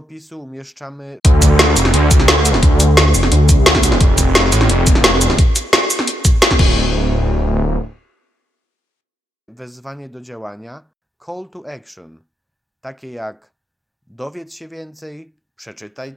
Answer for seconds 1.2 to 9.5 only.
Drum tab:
CC |----------------|----------------|----------------|--------------x-|
HH |x-x-x-x-x-x-x-x-|x-x-x-o-x-x-x-x-|x-x-x-x-x-x-x-x-|x-x-x-o-x-x-x---|
SH |--x---x---x---x-|--x---x---x---x-|--x---x---x---x-|--x---x---x-----|
SD |----o--o---oo--o|----o--o----oo-o|----o--o---oo--o|----o--o----oo--|
BD |o-o-------o-----|o---------o--o--|o-o-------o-----|o---------o--oo-|

CC |----------------|----------------|
HH |----------------|----------------|
SH |----------------|----------------|
SD |----------------|----------------|
BD |----------------|----------------|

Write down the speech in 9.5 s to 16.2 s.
wezwanie do działania call to action, takie jak dowiedz się więcej, przeczytaj